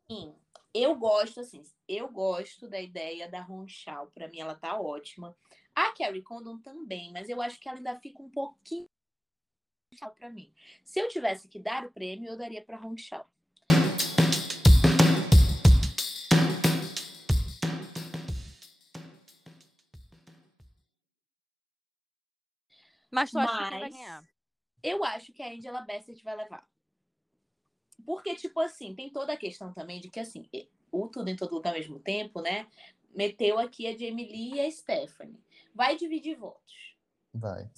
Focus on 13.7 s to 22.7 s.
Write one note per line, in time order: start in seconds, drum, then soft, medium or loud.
13.84 tambourine soft
13.98 closed hi-hat medium
13.98 tambourine medium
13.98 triangle medium
14.18 snare soft
14.18 tambourine soft
14.32 closed hi-hat medium
14.32 tambourine medium
14.50 closed hi-hat soft
14.50 tambourine soft
14.65 kick medium
14.65 closed hi-hat medium
14.65 tambourine medium
14.84 snare soft
14.84 tambourine soft
14.99 snare loud
14.99 closed hi-hat medium
14.99 tambourine soft
15.17 tambourine soft
15.32 kick medium
15.32 closed hi-hat medium
15.32 tambourine medium
15.49 tambourine soft
15.65 kick loud
15.65 closed hi-hat medium
15.65 tambourine medium
15.83 closed hi-hat soft
15.83 tambourine soft
15.98 closed hi-hat medium
15.98 tambourine medium
16.16 tambourine soft
16.31 snare loud
16.31 closed hi-hat medium
16.31 tambourine soft
16.50 tambourine soft
16.64 snare soft
16.64 closed hi-hat medium
16.64 tambourine medium
16.64 triangle medium
16.82 tambourine soft
16.97 closed hi-hat medium
16.97 tambourine soft
17.14 tambourine soft
17.29 kick medium
17.29 closed hi-hat medium
17.29 tambourine medium
17.48 tambourine soft
17.62 snare loud
17.62 closed hi-hat medium
17.62 tambourine medium
17.82 tambourine soft
17.95 snare soft
17.95 closed hi-hat medium
17.95 tambourine medium
18.14 snare soft
18.14 tambourine soft
18.28 kick loud
18.28 open hi-hat medium
18.28 tambourine medium
18.48 tambourine soft
18.62 closed hi-hat medium
18.62 tambourine medium
18.81 tambourine soft
18.94 snare loud
18.94 closed hi-hat medium
18.94 tambourine soft
19.14 tambourine soft
19.28 closed hi-hat medium
19.28 tambourine medium
19.28 triangle medium
19.46 snare soft
19.46 tambourine soft
19.61 closed hi-hat medium
19.61 tambourine soft
19.79 closed hi-hat soft
19.79 tambourine soft
19.94 kick medium
19.94 closed hi-hat medium
19.94 tambourine medium
20.12 snare soft
20.12 tambourine soft
20.27 snare loud
20.27 closed hi-hat medium
20.27 tambourine soft
20.43 tambourine soft
20.60 kick medium
20.60 closed hi-hat medium
20.60 tambourine medium
20.77 tambourine soft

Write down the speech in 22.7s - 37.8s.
Mas tu acha que vai Mas ganhar? eu acho que a Angela Bassett vai levar. Porque, tipo assim, tem toda a questão também de que, assim, o Tudo em Todo Lugar ao mesmo tempo, né? Meteu aqui a Jamie Lee e a Stephanie. Vai dividir votos Vai.